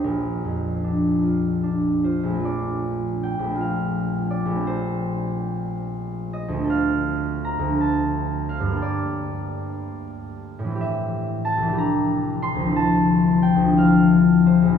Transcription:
<<
  \new Staff \with { instrumentName = "Harp" } { \time 6/8 \key bes \major \tempo 4. = 59 << { <bes' c'' d''>2~ <bes' c'' d''>8 c''8 | d''4 g''8 f''4 d''8 | c''2~ c''8 ees''8 | f''4 bes''8 a''4 f''8 |
d''2. | \key d \minor e''4 a''8 bes''4 c'''8 | a''4 g''8 f''4 c''8 | } \\ { <bes,, bes d'>8 f,8 d'8 f'8 d'8 f'8~ | f'2.~ | f'2.~ | f'2. |
r2. | r2. | r2. | } >> }
  \new Staff \with { instrumentName = "Harp" } { \time 6/8 \key bes \major r2. | <bes,, a c' f'>4. <bes,, a c' f'>4. | <bes,, a c' g'>2. | <d, a c' a'>4. <d, a c' a'>4. |
<g, g bes a'>2. | \key d \minor <a, e c' g'>4. <c, e d' g'>4. | <d, f c' e'>4. <d, f c' e'>4. | }
>>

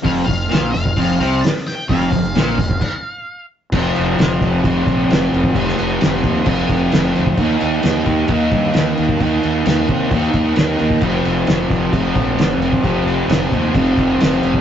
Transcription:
<<
  \new Staff \with { instrumentName = "Lead electric guitar" } { \time 4/4 \key ees \lydian \tempo 4 = 131 f''8 f''4 f''4. a''8 g''8 | f''2.~ f''8 r8 | r1 | r1 |
r1 | r1 | r1 | r1 | }
  \new Staff \with { instrumentName = "Distorted electric guitar" } { \clef bass \time 4/4 \key ees \lydian f,8 f,8 bes,8 f,8 f,8 c8 r4 | f,8 f,8 bes,8 f,8 r2 | <f, c f>2 <f, c f>2 | <f, c f>2 <f, c f>2 |
<ees bes ees'>2 <ees bes ees'>2 | <ees bes ees'>2 <ees bes ees'>2 | <f, c f>2 <f, c f>2 | <f, c f>2 <f, c f>2 | }
  \new Staff \with { instrumentName = "Fingered electric bass" } { \clef bass \time 4/4 \key ees \lydian f,,8 f,,8 bes,,8 f,,8 f,,8 c,8 r4 | f,,8 f,,8 bes,,8 f,,8 r2 | f,,8 f,,8 f,,8 f,,8 f,,8 bes,,8 f,,8 f,,8 | f,,8 f,,8 f,,8 ees,8 f,,8 f,,8 f,,8 d,8 |
ees,8 ees,8 ees,8 ees,8 ees,8 g,8 ees,8 ees,8 | ees,8 ees,8 ees,8 c8 ees,8 ees,8 ees,8 ees,8 | f,,8 f,,8 f,,8 f,,8 f,,8 bes,,8 f,,8 f,,8 | f,,8 f,,8 f,,8 ees,8 f,,8 f,,8 f,,8 f,,8 | }
  \new DrumStaff \with { instrumentName = "Drums" } \drummode { \time 4/4 <hho bd>8 <hho bd>8 <hho sn>8 hho16 bd16 <hho bd>8 hho8 <hho sn>16 sn16 <hho sn>8 | <hho bd>8 <hho bd>8 <hho sn>8 <hho bd>16 bd16 <cymc bd>4 r4 | <cymc bd>8 cymc8 <cymc sn>8 <cymc bd>8 <cymc bd>8 <cymc bd>8 <cymc sn>8 cymc16 bd16 | <cymc bd>16 sn16 cymc8 <cymc sn>8 <cymc bd>8 <cymc bd>8 <cymc bd>8 <cymc sn>8 cymc16 bd16 |
<cymc bd>8 cymc8 <cymc sn>8 <cymc bd>8 <cymc bd>8 <cymc bd>8 <cymc sn>8 cymc16 bd16 | <cymc bd>8 cymc8 <cymc sn>8 <cymc bd>8 <cymc bd>8 <cymc bd>8 <cymc sn>8 cymc16 bd16 | <cymc bd>8 cymc8 <cymc sn>8 <cymc bd>8 <cymc bd>8 <cymc bd>8 <cymc sn>8 cymc16 bd16 | <cymc bd>8 cymc8 <cymc sn>8 <cymc bd>8 <cymc bd>8 <cymc bd>8 <cymc sn>8 cymc16 bd16 | }
>>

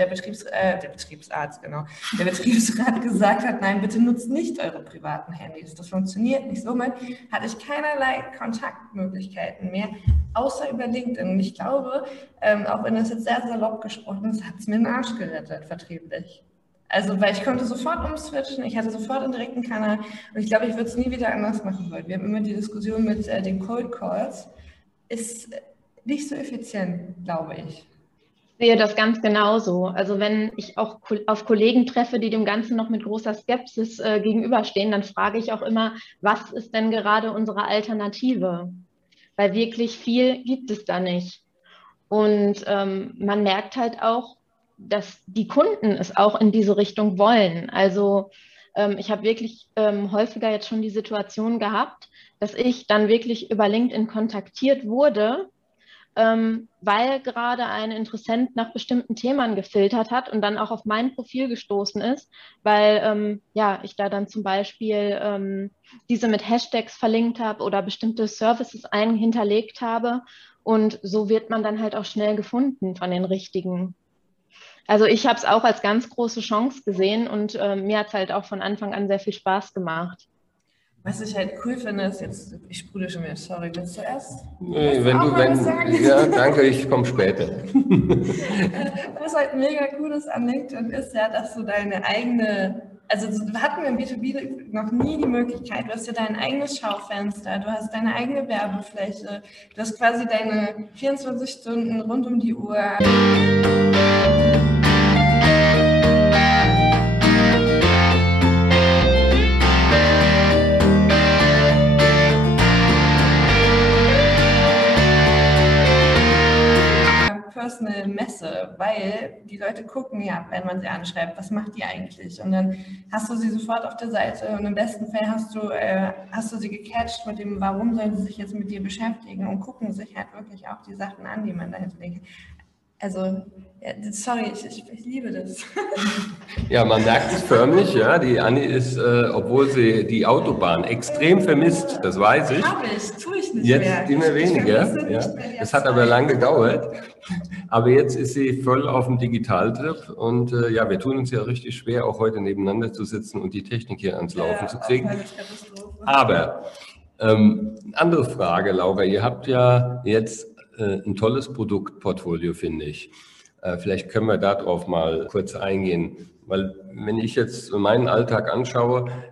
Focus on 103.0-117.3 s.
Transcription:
<<
  \new Staff \with { instrumentName = "Electric slide guitar" } { \time 4/4 \key g \minor \tempo 4 = 101 bes'8 bes'4 d''8 d''8 r4 f''8 | ees''8 ees''4 g''8 g''8 r4 bes'8 | a'8 a'4 c''8 c''8 a'4 d''8~ | d''4 r8 d''2 r8 |
r4. bes'4 d''4. | d''4. c''8 bes'4. r8 | }
  \new Staff \with { instrumentName = "Clean electric guitar" } { \time 4/4 \key g \minor r1 | r1 | r1 | r1 |
r1 | r2. r8 bes'16 bes'16 | }
  \new Staff \with { instrumentName = "Steel-string acoustic guitar" } { \time 4/4 \key g \minor <g, d g bes d' g'>8 <g bes d' g'>8 <g, d g bes d' g'>8 <g bes d' g'>8. <g bes d' g'>16 <g bes d' g'>8 <g, d g bes d' g'>8 <g bes d' g'>16 <g bes d' g'>16 | <ees g bes ees' g'>8 <g bes ees' g'>8 <ees g bes ees' g'>8 <g bes ees' g'>8. <bes ees' g'>16 <g bes ees' g'>8 <ees g bes ees' g'>8 <g bes ees' g'>16 <bes ees' g'>16 | <f c' f' a'>8 <f c' f' a'>8 <f c' f' a'>8 <f c' f' a'>8. <c' f' a'>16 <f c' f' a'>8 <f c' f' a'>8 <g c' ees' g'>16 <c' ees' g'>16 | <ees g c' ees' g'>8 <g c' ees' g'>8 <ees g c' ees' g'>8 <g c' ees' g'>8 <d f d' f' a'>16 <d' f' a'>16 <f d' f' a'>8 <d f d' f' a'>8 <f d' f' a'>16 <d' f' a'>16 |
<bes, d f c' d' bes'>8 <f c' d' bes'>8 <bes, d f c' d' bes'>8 <g bes d' bes'>16 <g bes d' bes'>8 <g bes d' bes'>8. <g, d g bes d' bes'>8 <g bes d' bes'>16 <g bes d' bes'>16 | <d a d' fis' a'>8 <a d' fis' a'>8 <d a d' fis' a'>8 <a d' fis' a'>16 <d' fis' a'>16 <ees f bes f' bes'>16 <bes f' bes'>8. <ees f bes f' bes'>8 <f bes f' bes'>16 <bes f' bes'>16 | }
  \new Staff \with { instrumentName = "Overdriven electric guitar" } { \clef bass \time 4/4 \key g \minor <g, d g>8 <g, d>8 <g, d>8 <g, d g>8 <g, d>8 <g, d>8 <g, d g>8 <g, d>8 | <ees bes ees'>8 <ees bes>8 <ees bes>8 <ees bes ees'>8 <ees bes>8 <ees bes>8 <ees bes ees'>8 <ees bes>8 | <f, c f>8 <f, c>8 <f, c>8 <f, c f>8 <f, c>8 <f, c>8 <f, c f>8 <ees g c'>8 | <ees g c'>8 <ees g>8 <ees g>8 <ees g c'>8 <d a d'>8 <d a>8 <d a d'>8 <d a>8 |
<bes, d f bes d' bes'>4. <g, d g bes d' g'>4. <g, d g bes d' g'>4 | <d a d' fis'>4. <d a d' fis'>8 <ees bes ees' f'>4. <ees bes ees' f'>8 | }
  \new Staff \with { instrumentName = "Picked electric bass" } { \clef bass \time 4/4 \key g \minor g,4 g,4 d,2 | ees,4 ees,4 bes,,2 | f,4 f,4 c,4. ees,8~ | ees,4 ees,4 d,2 |
bes,,8 d,4 g,,2 r8 | d,8 d,4. ees,2 | }
>>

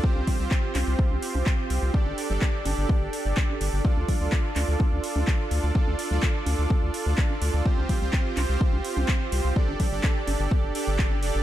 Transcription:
<<
  \new Staff \with { instrumentName = "Supersaw synth" } { \time 4/4 \key d \minor \tempo 4 = 126 <c' f' g' c''>8. <c' f' g' c''>2.~ <c' f' g' c''>16 | <d' g' a' d''>8. <d' g' a' d''>2.~ <d' g' a' d''>16 | <d' f' a' d''>8. <d' f' a' d''>2.~ <d' f' a' d''>16 | <d' f' a' d''>8. <d' f' a' d''>2.~ <d' f' a' d''>16 |
<c' f' g' c''>8. <c' f' g' c''>2.~ <c' f' g' c''>16 | <d' g' a' d''>8. <d' g' a' d''>4.~ <d' g' a' d''>16 <d' g' a' d''>4 <d' g' a' d''>8 | }
  \new Staff \with { instrumentName = "Analog synth bass" } { \clef bass \time 4/4 \key d \minor r16 c,16 r16 c,16 r8 c,16 c,16 r16 c,16 r16 c,16 r8 c,16 c,16 | r16 g,,16 r16 g,,16 r8 g,,16 g,,16 r16 g,,16 r16 g,,16 r8 g,,16 g,,16 | r16 d,16 r16 d,16 r8 d,16 d,16 r16 d,16 r16 d,16 r8 d,16 d,16 | r16 d,16 r16 d,16 r8 d,16 d,16 r16 d,16 r16 d,16 r8 d,16 d,16 |
r16 c,16 r16 c,16 r8 c,16 c,16 r16 c,16 r16 c,16 r8 c,16 c,16 | r16 g,,16 r16 g,,16 r8 g,,16 g,,16 r16 g,,16 r16 g,,8. f,,16 g,,16 | }
  \new DrumStaff \with { instrumentName = "Drums" } \drummode { \time 4/4 bd16 cgho16 <cgl hho bd>16 cgl16 <hc bd>8 <hc cgho hho>8 bd16 cgho16 hho16 cgho16 <hc bd>8 hho8 | bd16 cgho16 hho16 cgl16 <hc bd>8 <cgho hho>8 bd8 hho8 <hc bd>16 cgho16 hho8 | bd16 cgho16 <cgl hho bd>16 cgl16 <hc bd>8 <hc cgho hho>8 bd16 cgho16 hho16 cgho16 <hc bd>8 hho8 | bd16 cgho16 hho16 cgl16 <hc bd>8 <cgho hho>8 bd8 hho8 <hc bd>16 cgho16 hho8 |
bd16 cgho16 <cgl hho bd>16 cgl16 <hc bd>8 <hc cgho hho>8 bd16 cgho16 hho16 cgho16 <hc bd>8 hho8 | bd16 cgho16 <cgl hho bd>16 cgl16 <hc bd>8 <cgho hho>8 bd8 hho8 <hc bd>16 cgho16 hho8 | }
>>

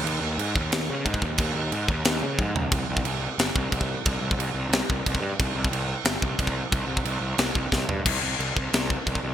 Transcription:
<<
  \new Staff \with { instrumentName = "Picked electric bass" } { \clef bass \time 4/4 \key c \phrygian \tempo 4 = 180 ees,8 ees,8 aes,8 ees,8 ees,8 des8 aes,8 ees,8 | ees,8 ees,8 aes,8 ees,8 ees,8 des8 aes,8 des,8 | c,8 c,8 c,4 g,,8 c,8 c,4 | c,8 c,8 c,8 c,8 c,8 c,8 c,8 g,8 |
c,8 c,8 c,4 g,,8 c,8 c,4 | c,8 c,8 c,8 c,8 c,8 c,8 c,8 g,8 | c,8 c,8 c,8 c,8 c,4 c,8 c,8 | }
  \new DrumStaff \with { instrumentName = "Drums" } \drummode { \time 4/4 cymc4 cymc8 bd8 <cymc sn>4 <cymc bd>16 bd16 bd8 | <cymc bd>4 cymc8 bd8 <cymc sn>4 <bd tommh>8 tomfh8 | <cymc bd>8. bd16 cymc4 <cymc sn>8 bd8 <cymc bd>16 bd8. | <cymc bd>8. bd16 cymc4 <cymc sn>8 bd8 <cymc bd>16 bd8. |
<cymc bd>8. bd16 cymc4 <cymc sn>8 bd8 <cymc bd>16 bd8. | <cymc bd>8. bd16 cymc4 <cymc sn>8 bd8 <bd sn>8 tomfh8 | <cymc bd>4 cymc8 bd8 <cymc sn>8 bd8 <cymc bd>16 bd8. | }
>>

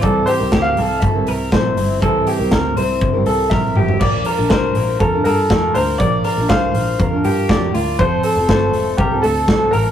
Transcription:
<<
  \new Staff \with { instrumentName = "Upright piano" } { \time 4/4 \key bes \lydian \tempo 4 = 121 d''8 c''8. f''8. e''2~ | e''2. e''4 | d''4 bes'4 a'8 bes'4 c''8 | d''4 f''2 d''4 |
c''4 a'4 g'8 a'4 bes'8 | }
  \new Staff \with { instrumentName = "Clean electric guitar" } { \time 4/4 \key bes \lydian a'8 g'8 g'8 a'4 bes'8 c''4 | a'8 g'8 bes'8 c''4 a'8 bes'8 g'8 | d''8 bes'8 c''4 bes'8 a'8 a'8 bes'8 | d''8 bes'8 c''4 bes'8 g'4 f'8 |
c''8 a'8 c''4 bes'8 a'8 a'8 bes'8 | }
  \new Staff \with { instrumentName = "Steel-string acoustic guitar" } { \time 4/4 \key bes \lydian <c e g c' e' bes'>8. <g c' e' bes'>8. <g c' e' bes'>8. <g c' e' bes'>8. <g c' e' bes'>8 <g c' e' bes'>8 | <c e g c' e' bes'>8. <g c' e' bes'>8. <g c' e' bes'>8. <g c' e' bes'>8. <g c' e' bes'>8 <g c' e' bes'>8 | <bes, f bes d' f' bes'>8. <bes d' f' bes'>8. <bes d' f' bes'>8. <bes d' f' bes'>8. <bes d' f' bes'>8 <bes d' f' bes'>8 | <bes, f bes d' f' bes'>8. <bes d' f' bes'>8. <bes d' f' bes'>8. <bes d' f' bes'>8. <bes d' f' bes'>8 <bes d' f' bes'>8 |
<f a c' f' a'>8. <c' f' a'>8. <a c' f' a'>8. <c' f' a'>8. <a c' f' a'>8 <a c' f' a'>8 | }
  \new Staff \with { instrumentName = "Picked electric bass" } { \clef bass \time 4/4 \key bes \lydian c,8 r16 c,16 d,8 c,8 g,,8 c,8 bes,,8 g,,8 | c,8 r16 c,16 d,8 c,8 g,,8 c,8 bes,,8 g,,8 | bes,,8 r16 bes,,16 c,8 bes,,8 f,8 g,8 f,8 d,8 | bes,,8 r16 bes,,16 c,8 bes,,8 f,8 g,8 f,8 d,8 |
f,,8 r16 f,,16 g,,8 f,,8 c,8 d,8 c,8 a,,8 | }
  \new DrumStaff \with { instrumentName = "Drums" } \drummode { \time 4/4 <hh bd>8 hho8 <hh bd sn>8 hho8 <hh bd>8 hho8 <hh bd sn>8 hho8 | <hh bd>8 hho8 <hh bd sn>8 hho8 <hh bd>8 hho8 <bd sn>8 toml16 tomfh16 | <cymc bd>8 hho8 <hh bd sn>8 hho8 <hh bd>8 hho8 <hh bd sn>8 hho8 | <hh bd>8 hho8 <hh bd sn>8 hho8 <hh bd>8 hho8 <hh bd sn>8 hho8 |
<hh bd>8 hho8 <hh bd sn>8 hho8 <hh bd>8 hho8 <hh bd sn>8 hho8 | }
>>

